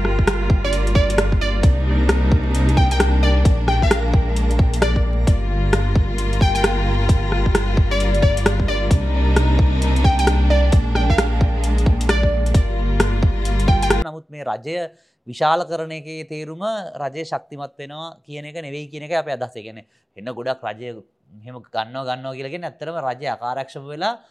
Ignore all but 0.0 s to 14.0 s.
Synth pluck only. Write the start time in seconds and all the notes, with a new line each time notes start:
0.64 D5
0.95 D5
1.41 D5
2.77 G5
2.92 G5
3.23 D5
3.68 G5
3.83 F5
4.82 D5
6.42 G5
6.55 G5
7.91 D5
8.22 D5
8.68 D5
10.05 G5
10.19 G5
10.50 D5
10.96 G5
11.10 F5
12.09 D5
13.68 G5
13.83 G5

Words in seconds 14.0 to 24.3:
නමුත් මේ රජය විශාල කරන එකේ තේරුම රජය ශක්තිමත් වෙනවා කියන එක නෙවෙයි කියන එක අප අදස්සගෙන එන්න ගොඩක් රජය මෙම ගන්න ගන්න කියලගෙන ඇත්තරම රජය ආකාරක්ෂම වෙලා